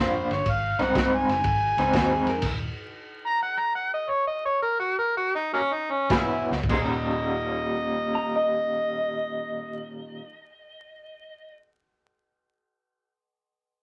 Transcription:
Already playing: F2 F3 A#3
0.00 D4 F4 C5
0.29 G1, snare, ride
0.33 C#5
0.46 G#1, kick, ride
0.50 F5
0.79 C2 D#3 G#3 C4 D#4, snare, ride
0.83 F#5
0.95 C2 D#3 G#3 C4 D#4, kick, snare, ride
1.15 G#5
1.28 F#1, snare, ride
1.44 G#1, kick, ride
1.77 C#2 D#3 G#3 C4 D#4, snare, ride
1.93 D#2 D#3 G#3 C4 D#4 F#4, kick, snare, ride
2.12 G#4
2.26 F2 A#4, snare, ride
2.42 D#1, kick, snare, crash, ride
3.27 A#5
3.42 F#5
3.59 A#5
3.75 F#5
3.94 D#5
4.09 C#5
4.27 D#5
4.45 C#5
4.62 A#4
4.79 F#4
4.98 A#4
5.17 F#4
5.35 D#4
5.53 F#3 A#3 C#4
5.73 D#4
5.92 C#4
6.10 E1 E3 F#3 G#3 B3 C#4 E4 G#5, kick, snare, ride
6.50 C#2, snare
6.63 kick
6.69 D#1 D#2 A#2 D#3 G3 A#3 G#4 C5 D#5, kick, crash
6.73 D#4
8.15 A#5
8.36 D#5

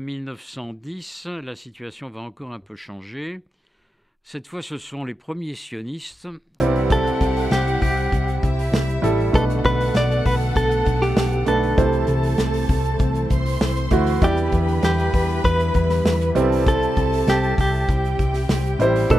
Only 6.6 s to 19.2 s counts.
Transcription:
Already playing: G3 E4 B4
6.60 C2 C3 G3 C4 E4 G4 F#5, hi-hat pedal, open hi-hat
6.76 open hi-hat
6.90 A4, kick, hi-hat pedal, open hi-hat
7.06 hi-hat pedal, open hi-hat
7.21 C2, kick, hi-hat pedal, open hi-hat
7.36 hi-hat pedal, open hi-hat
7.51 C2 G4, snare, hi-hat pedal, open hi-hat
7.67 hi-hat pedal
7.82 C2 G4, kick, hi-hat pedal, open hi-hat
7.97 open hi-hat
8.12 C2, kick, hi-hat pedal, open hi-hat
8.28 hi-hat pedal, open hi-hat
8.43 C2 E4 E5, kick, hi-hat pedal, open hi-hat
8.59 hi-hat pedal, open hi-hat
8.72 C2, snare, hi-hat pedal, open hi-hat
8.89 hi-hat pedal
9.02 A1 G3 E4 A4, hi-hat pedal, open hi-hat
9.20 open hi-hat
9.32 B1 B2 D3 A3 B3 D4 A4 B4 F#5, kick, hi-hat pedal, open hi-hat
9.50 hi-hat pedal, open hi-hat
9.64 B1 B4, kick, hi-hat pedal, open hi-hat
9.80 hi-hat pedal, open hi-hat
9.94 B1 D5, snare, hi-hat pedal, open hi-hat
10.11 hi-hat pedal
10.25 B1 B4, kick, hi-hat pedal, open hi-hat
10.41 open hi-hat
10.56 B1 A4, kick, hi-hat pedal, open hi-hat
10.71 hi-hat pedal
10.86 B1, kick, hi-hat pedal, open hi-hat
11.02 G4, snare, open hi-hat
11.17 B1, snare, hi-hat pedal, open hi-hat
11.32 hi-hat pedal
11.46 B1 A3 D4 A4 B4, hi-hat pedal, open hi-hat
11.63 open hi-hat
11.77 C2 C3 E3 A3 C4 E4 A4 C5 A5, kick, hi-hat pedal, open hi-hat
11.93 hi-hat pedal, open hi-hat
12.07 C2, hi-hat pedal, open hi-hat
12.23 hi-hat pedal, open hi-hat
12.38 C2, snare, hi-hat pedal, open hi-hat
12.53 hi-hat pedal, open hi-hat
12.68 C2, kick, hi-hat pedal, open hi-hat
12.84 hi-hat pedal, open hi-hat
12.99 C2, kick, hi-hat pedal, open hi-hat
13.15 hi-hat pedal, open hi-hat
13.30 C2 C5 C6, kick, hi-hat pedal, open hi-hat
13.45 hi-hat pedal, open hi-hat
13.61 C2, snare, hi-hat pedal, open hi-hat
13.76 hi-hat pedal, open hi-hat
13.91 D2 A3 E4 F#4, kick, hi-hat pedal, open hi-hat
14.06 hi-hat pedal, open hi-hat
14.21 E2 D3 E3 G3 B3 E4 G4 B4 D5 B5, kick, hi-hat pedal, open hi-hat
14.37 hi-hat pedal
14.52 E2, kick, hi-hat pedal, open hi-hat
14.68 open hi-hat
14.83 E2 G4, snare, hi-hat pedal, open hi-hat
14.98 hi-hat pedal
15.14 E2, kick, hi-hat pedal, open hi-hat
15.29 open hi-hat
15.44 E2 B4, kick, hi-hat pedal, open hi-hat
15.60 hi-hat pedal, open hi-hat
15.74 E2, kick, hi-hat pedal, open hi-hat
15.90 snare, hi-hat pedal, open hi-hat
16.05 E2, snare, hi-hat pedal, open hi-hat
16.21 hi-hat pedal, open hi-hat
16.35 C2 C3 G3 C4 E4 A4 A5, hi-hat pedal, open hi-hat
16.52 hi-hat pedal, open hi-hat
16.67 A4, kick, hi-hat pedal, open hi-hat
16.82 hi-hat pedal, open hi-hat
16.97 C2, kick, hi-hat pedal, open hi-hat
17.13 hi-hat pedal, open hi-hat
17.27 C2 G4, snare, hi-hat pedal, open hi-hat
17.43 hi-hat pedal
17.58 C2 G4, kick, hi-hat pedal, open hi-hat
17.73 open hi-hat
17.88 C2 G4 G5, kick, hi-hat pedal, open hi-hat
18.05 hi-hat pedal, open hi-hat
18.19 C2, kick, hi-hat pedal, open hi-hat
18.34 snare, hi-hat pedal, open hi-hat
18.49 C2, snare, hi-hat pedal, open hi-hat
18.65 hi-hat pedal, open hi-hat
18.79 A1 G3 E4 C5, hi-hat pedal, open hi-hat
18.95 hi-hat pedal, open hi-hat
19.10 B1 B2 D3 A3 B3 D4 F#4 A4 B4 F#5, kick, hi-hat pedal, open hi-hat

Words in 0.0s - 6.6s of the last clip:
1910, la situation va encore un peu changer. Cette fois, ce sont les premiers sionistes